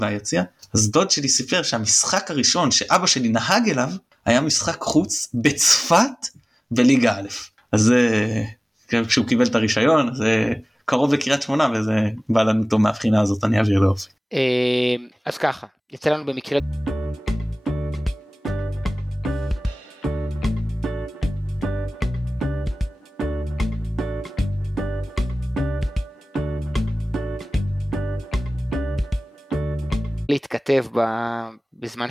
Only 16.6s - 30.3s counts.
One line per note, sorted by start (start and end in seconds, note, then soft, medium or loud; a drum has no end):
16.60 16.84 D2 loud
16.60 16.71 D3 medium
16.73 closed hi-hat soft
16.87 17.11 D2 loud
16.87 17.03 D3 medium
16.87 17.08 D4 medium
16.87 17.08 F#4 medium
16.87 17.08 A4 medium
16.87 17.09 D5 medium
16.87 closed hi-hat medium
17.14 closed hi-hat medium
17.27 17.51 A1 medium
17.27 17.43 A2 medium
17.27 kick loud
17.27 cross-stick loud
17.27 closed hi-hat loud
17.52 closed hi-hat soft
17.66 18.03 D2 medium
17.66 17.91 D3 medium
17.66 17.87 D4 medium
17.66 17.87 F#4 medium
17.66 17.88 A4 medium
17.66 17.88 D5 medium
17.66 closed hi-hat medium
17.92 cross-stick medium
17.92 closed hi-hat medium
18.06 kick loud
18.06 closed hi-hat medium
18.33 closed hi-hat medium
18.45 18.82 G1 loud
18.45 18.70 G2 medium
18.45 18.66 D4 medium
18.45 18.66 G4 medium
18.45 18.67 B4 medium
18.45 18.67 D5 medium
18.45 cross-stick medium
18.45 closed hi-hat medium
18.72 closed hi-hat medium
18.85 19.21 G1 medium
18.85 19.09 G2 medium
18.85 kick loud
18.85 cross-stick loud
18.85 closed hi-hat medium
19.11 closed hi-hat medium
19.25 19.49 C#2 medium
19.25 19.40 C#3 medium
19.25 19.45 D4 medium
19.25 19.46 G4 medium
19.25 19.46 B4 medium
19.25 19.46 D5 medium
19.25 open hi-hat medium
19.50 kick loud
19.50 closed hi-hat soft
19.65 kick loud
19.65 crash loud
19.90 closed hi-hat medium
20.04 20.40 D2 loud
20.04 20.28 D3 medium
20.04 20.24 D4 medium
20.04 20.25 F#4 medium
20.04 20.25 A4 medium
20.04 20.26 D5 medium
20.04 closed hi-hat medium
20.31 closed hi-hat medium
20.43 21.02 A1 loud
20.43 20.67 A2 medium
20.43 kick loud
20.43 cross-stick loud
20.43 closed hi-hat loud
20.69 closed hi-hat medium
20.83 21.04 D4 medium
20.83 21.04 F#4 medium
20.83 21.04 A4 medium
20.83 21.05 D5 loud
20.83 closed hi-hat medium
21.08 closed hi-hat medium
21.23 21.58 G1 loud
21.23 21.46 G2 medium
21.23 kick loud
21.23 closed hi-hat loud
21.49 closed hi-hat medium
21.61 21.86 G1 medium
21.61 21.77 G2 medium
21.61 21.83 D4 medium
21.61 21.83 G4 medium
21.61 21.83 B4 medium
21.61 21.84 D5 loud
21.61 closed hi-hat medium
21.88 closed hi-hat medium
22.02 22.37 B1 loud
22.02 22.26 B2 medium
22.02 kick loud
22.02 cross-stick loud
22.02 closed hi-hat medium
22.27 closed hi-hat medium
22.41 22.65 C#2 medium
22.41 22.57 C#3 medium
22.41 22.61 D4 medium
22.41 22.62 G4 medium
22.41 22.62 B4 medium
22.41 22.62 D5 medium
22.41 closed hi-hat medium
22.66 kick loud
22.66 closed hi-hat medium
22.81 kick loud
22.81 closed hi-hat medium
23.05 closed hi-hat medium
23.19 23.56 D2 loud
23.19 23.45 D3 medium
23.19 23.40 D4 medium
23.19 23.41 F#4 medium
23.19 23.41 A4 medium
23.19 23.41 D5 medium
23.19 closed hi-hat medium
23.47 closed hi-hat soft
23.60 24.18 A1 loud
23.60 23.83 A2 medium
23.60 kick loud
23.60 cross-stick loud
23.60 closed hi-hat loud
23.85 closed hi-hat medium
23.99 24.19 D4 medium
23.99 24.19 F#4 medium
23.99 24.20 A4 loud
23.99 24.20 D5 loud
23.99 closed hi-hat medium
24.24 cross-stick medium
24.24 closed hi-hat medium
24.38 24.74 G1 loud
24.38 24.62 G2 loud
24.38 kick loud
24.38 closed hi-hat loud
24.64 closed hi-hat medium
24.77 25.02 G1 medium
24.77 24.93 G2 medium
24.77 24.98 D4 medium
24.77 24.98 G4 medium
24.77 24.99 B4 medium
24.77 24.99 D5 loud
24.77 closed hi-hat medium
25.04 closed hi-hat medium
25.18 25.53 B1 loud
25.18 25.42 B2 medium
25.18 kick loud
25.18 cross-stick loud
25.18 closed hi-hat medium
25.42 closed hi-hat medium
25.56 25.81 C#2 loud
25.56 25.73 C#3 medium
25.56 25.77 D4 medium
25.56 25.77 G4 medium
25.56 25.78 B4 medium
25.56 25.78 D5 loud
25.56 closed hi-hat medium
25.81 kick loud
25.81 closed hi-hat medium
25.96 kick loud
25.96 closed hi-hat medium
26.21 closed hi-hat medium
26.35 26.72 D2 loud
26.35 26.60 D3 medium
26.35 26.56 D4 medium
26.35 26.56 F#4 medium
26.35 26.57 A4 medium
26.35 26.57 D5 loud
26.35 closed hi-hat medium
26.62 closed hi-hat medium
26.75 27.34 A1 loud
26.75 26.99 A2 medium
26.75 kick loud
26.75 cross-stick loud
26.75 closed hi-hat loud
27.00 closed hi-hat medium
27.14 27.35 D4 medium
27.14 27.35 F#4 medium
27.14 27.36 A4 medium
27.14 27.36 D5 medium
27.14 closed hi-hat medium
27.39 cross-stick medium
27.39 closed hi-hat medium
27.54 27.90 G1 loud
27.54 27.78 G2 loud
27.54 kick loud
27.54 closed hi-hat loud
27.80 closed hi-hat medium
27.93 28.17 G1 medium
27.93 28.09 G2 medium
27.93 28.14 D4 medium
27.93 28.14 G4 medium
27.93 28.14 B4 medium
27.93 28.15 D5 medium
27.93 closed hi-hat medium
28.20 closed hi-hat medium
28.33 28.69 B1 loud
28.33 28.57 B2 medium
28.33 kick loud
28.33 cross-stick loud
28.33 closed hi-hat medium
28.58 closed hi-hat medium
28.72 28.97 C#2 medium
28.72 28.88 C#3 medium
28.72 28.93 D4 medium
28.72 28.93 G4 medium
28.72 28.94 B4 medium
28.72 28.94 D5 loud
28.72 closed hi-hat medium
28.98 kick loud
28.98 closed hi-hat medium
29.12 kick loud
29.12 closed hi-hat medium
29.38 closed hi-hat medium
29.52 29.88 D2 loud
29.52 29.76 D3 medium
29.52 29.72 D4 medium
29.52 29.73 F#4 medium
29.52 29.73 A4 medium
29.52 29.73 D5 medium
29.52 closed hi-hat medium
29.79 closed hi-hat medium
29.92 30.29 A1 loud
29.92 30.15 A2 medium
29.92 kick loud
29.92 cross-stick loud
29.92 closed hi-hat loud
30.18 closed hi-hat medium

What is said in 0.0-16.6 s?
והיציע אז דוד שלי סיפר שהמשחק הראשון שאבא שלי נהג אליו היה משחק חוץ בצפת בליגה א' אז כשהוא קיבל את הרישיון זה קרוב לקריית שמונה וזה בא לנו טוב מהבחינה הזאת אני אעביר לאופי. אמ, אז ככה, יצא לנו במקרה